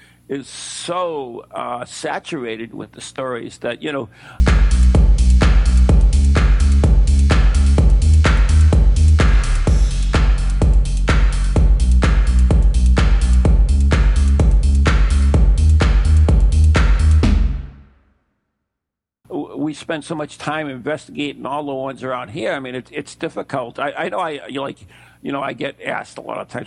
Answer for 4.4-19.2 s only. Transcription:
4.47 kick, clap, closed hi-hat
4.71 sub bass B1, open hi-hat, ride
4.83 closed hi-hat
4.95 kick, closed hi-hat
5.18 sub bass B1, open hi-hat, ride
5.30 closed hi-hat
5.42 kick, clap, closed hi-hat
5.66 sub bass B1, open hi-hat, ride
5.77 closed hi-hat
5.89 kick, closed hi-hat
6.01 closed hi-hat
6.13 sub bass C#2, open hi-hat, ride
6.25 closed hi-hat
6.36 kick, clap, closed hi-hat
6.60 sub bass C#2, open hi-hat, ride
6.72 closed hi-hat
6.84 kick, closed hi-hat
7.07 sub bass C#2, open hi-hat, ride
7.19 closed hi-hat
7.31 kick, clap, closed hi-hat
7.55 sub bass C#2, open hi-hat, ride
7.66 open hi-hat
7.78 kick, closed hi-hat
7.90 closed hi-hat
8.02 sub bass D#2, open hi-hat, ride
8.14 closed hi-hat
8.25 kick, clap, closed hi-hat
8.37 closed hi-hat
8.49 sub bass D#2, open hi-hat, ride
8.61 closed hi-hat
8.73 kick, closed hi-hat
8.96 sub bass D#2, open hi-hat, ride
9.08 closed hi-hat
9.20 kick, clap, closed hi-hat
9.44 sub bass D#1, open hi-hat, ride
9.55 closed hi-hat
9.67 kick, closed hi-hat, crash
9.91 sub bass F#1, open hi-hat
10.03 closed hi-hat
10.14 kick, clap, closed hi-hat
10.38 sub bass F#1, open hi-hat
10.50 closed hi-hat
10.62 kick, closed hi-hat
10.73 closed hi-hat
10.85 sub bass F#1, open hi-hat
10.97 closed hi-hat
11.09 kick, clap, closed hi-hat
11.32 sub bass F#1, open hi-hat
11.44 open hi-hat
11.56 kick, closed hi-hat
11.80 sub bass B1, open hi-hat
11.92 closed hi-hat
12.03 kick, clap, closed hi-hat
12.27 sub bass B1, open hi-hat
12.39 closed hi-hat
12.51 kick, closed hi-hat
12.62 closed hi-hat
12.74 sub bass B1, open hi-hat
12.86 closed hi-hat
12.98 kick, clap, closed hi-hat
13.21 sub bass B1, open hi-hat
13.33 closed hi-hat
13.45 kick, closed hi-hat
13.69 sub bass C#2, open hi-hat
13.81 closed hi-hat
13.92 kick, clap, closed hi-hat
14.16 sub bass C#2, open hi-hat
14.28 closed hi-hat
14.40 kick, closed hi-hat
14.51 closed hi-hat
14.63 sub bass C#2, open hi-hat
14.75 closed hi-hat
14.87 kick, clap, closed hi-hat
15.10 sub bass C#2, open hi-hat
15.22 open hi-hat
15.34 kick, closed hi-hat
15.58 sub bass D#2, open hi-hat
15.69 closed hi-hat
15.81 kick, clap, closed hi-hat
16.05 sub bass D#2, open hi-hat
16.17 closed hi-hat
16.29 kick, closed hi-hat
16.40 closed hi-hat
16.52 sub bass D#2, open hi-hat
16.64 closed hi-hat
16.76 kick, clap, closed hi-hat
16.99 sub bass D#2, open hi-hat
17.11 closed hi-hat
17.23 sub bass F#1, snare, floor tom

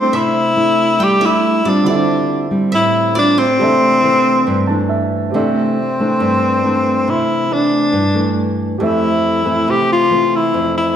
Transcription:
Already playing: nylon-string guitar G3 A3 D4 E4, tenor saxophone C4, grand piano C4 G4 A4 D5 E5, koto C5 D5 E5
0.13 nylon-string guitar C3, tenor saxophone E4, koto E5
0.56 nylon-string guitar A3 D4 E4
0.99 nylon-string guitar G3, koto G5
1.03 tenor saxophone G4
1.20 nylon-string guitar A3 D4 E4, koto E5
1.26 tenor saxophone E4
1.65 nylon-string guitar G3 C4 F4, koto D5
1.69 tenor saxophone D4
1.84 grand piano D3 E4 G4 A4, nylon-string guitar D3, koto D5
1.89 tenor saxophone D4, grand piano C5 E5
2.51 nylon-string guitar G3 C4
2.72 nylon-string guitar A2, tenor saxophone E4, koto E5
3.15 nylon-string guitar G3 C4 F4, tenor saxophone D4, koto D5
3.38 tenor saxophone C4, koto C5
3.57 nylon-string guitar C3 E3 A3, grand piano C4 G4 A4
3.61 nylon-string guitar D4, grand piano D5 E5
4.03 nylon-string guitar E3 A3 D4
4.47 nylon-string guitar G2
4.67 nylon-string guitar E3 A3 D4, grand piano A5
4.89 grand piano E5
5.30 grand piano C4 G4 A4
5.34 nylon-string guitar C3 E3 A3 D4, tenor saxophone C4, grand piano D5 E5
5.99 nylon-string guitar E3 A3 D4
6.20 nylon-string guitar G2
6.64 nylon-string guitar E3 A3 D4
7.08 nylon-string guitar C3, tenor saxophone E4
7.50 nylon-string guitar E3 A3 D4, tenor saxophone D4
7.93 nylon-string guitar G2
8.14 nylon-string guitar E3 A3 D4
8.78 nylon-string guitar F2 E3 A3 C4, grand piano G4 A4 C5
8.83 tenor saxophone E4, grand piano E5
9.45 nylon-string guitar E3 A3 C4
9.68 nylon-string guitar C3, tenor saxophone G4
9.93 tenor saxophone F4
10.11 nylon-string guitar E3 A3 C4
10.36 tenor saxophone E4
10.54 nylon-string guitar F2
10.78 tenor saxophone E4

